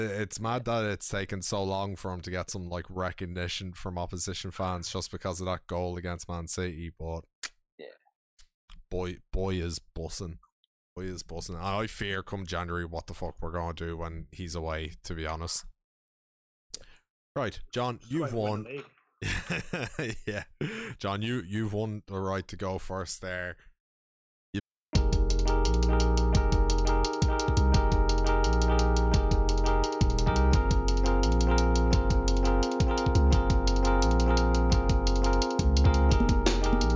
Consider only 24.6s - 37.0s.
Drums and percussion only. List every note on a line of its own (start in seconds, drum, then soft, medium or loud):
24.95 kick loud
24.95 closed hi-hat medium
25.13 kick loud
25.13 closed hi-hat medium
25.30 closed hi-hat medium
25.39 closed hi-hat soft
25.48 closed hi-hat medium
25.65 closed hi-hat loud
25.74 closed hi-hat soft
25.83 closed hi-hat medium
26.00 closed hi-hat medium
26.17 closed hi-hat medium
26.35 kick loud
26.35 closed hi-hat medium
26.52 kick loud
26.52 closed hi-hat medium
26.70 closed hi-hat medium
26.78 closed hi-hat soft
26.87 closed hi-hat medium
27.05 closed hi-hat medium
27.13 closed hi-hat soft
27.22 kick loud
27.22 closed hi-hat medium
27.39 closed hi-hat medium
27.48 kick medium
27.57 closed hi-hat medium
27.74 kick loud
27.74 closed hi-hat medium
27.92 kick loud
27.92 closed hi-hat medium
28.09 closed hi-hat medium
28.18 closed hi-hat soft
28.27 closed hi-hat medium
28.44 closed hi-hat medium
28.53 closed hi-hat soft
28.62 closed hi-hat medium
28.79 closed hi-hat medium
28.97 closed hi-hat medium
29.14 kick loud
29.14 closed hi-hat medium
29.31 kick loud
29.31 closed hi-hat medium
29.49 closed hi-hat medium
29.58 closed hi-hat soft
29.66 closed hi-hat medium
29.84 closed hi-hat medium
29.92 closed hi-hat soft
30.01 kick loud
30.01 closed hi-hat medium
30.10 closed hi-hat soft
30.19 closed hi-hat medium
30.27 kick medium
30.36 closed hi-hat medium
30.53 kick loud
30.53 closed hi-hat medium
30.71 kick loud
30.71 closed hi-hat medium
30.88 closed hi-hat medium
30.97 closed hi-hat soft
31.06 closed hi-hat medium
31.23 closed hi-hat medium
31.32 closed hi-hat soft
31.41 closed hi-hat medium
31.58 closed hi-hat medium
31.76 closed hi-hat medium
31.93 kick loud
31.93 closed hi-hat medium
32.10 kick medium
32.10 closed hi-hat medium
32.28 closed hi-hat medium
32.37 closed hi-hat soft
32.45 closed hi-hat medium
32.63 closed hi-hat medium
32.72 closed hi-hat soft
32.80 kick loud
32.80 closed hi-hat medium
32.98 closed hi-hat medium
33.06 kick medium
33.15 closed hi-hat medium
33.32 kick loud
33.32 closed hi-hat medium
33.50 kick loud
33.50 closed hi-hat medium
33.67 closed hi-hat medium
33.76 closed hi-hat soft
33.85 closed hi-hat medium
34.02 closed hi-hat loud
34.11 closed hi-hat soft
34.20 closed hi-hat medium
34.37 closed hi-hat medium
34.55 closed hi-hat medium
34.72 kick loud
34.72 closed hi-hat loud
34.89 kick loud
34.89 closed hi-hat medium
35.07 closed hi-hat medium
35.16 closed hi-hat soft
35.24 closed hi-hat medium
35.33 closed hi-hat soft
35.42 closed hi-hat medium
35.51 closed hi-hat soft
35.59 kick loud
35.59 closed hi-hat medium
35.77 closed hi-hat medium
35.85 kick medium
35.94 closed hi-hat medium
36.11 kick loud
36.11 closed hi-hat medium
36.20 high conga medium
36.29 kick loud
36.29 closed hi-hat medium
36.46 snare loud
36.46 closed hi-hat medium
36.46 high conga medium
36.55 closed hi-hat soft
36.64 closed hi-hat medium
36.73 high conga medium
36.81 closed hi-hat medium
36.90 closed hi-hat soft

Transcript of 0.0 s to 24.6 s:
it's mad that it's taken so long for him to get some like recognition from opposition fans just because of that goal against Man City. But Yeah. boy, boy is bussing. Boy is bussing. I fear come January what the fuck we're going to do when he's away. To be honest. Right, John, you've try to win won. yeah, John, you you've won the right to go first. There, you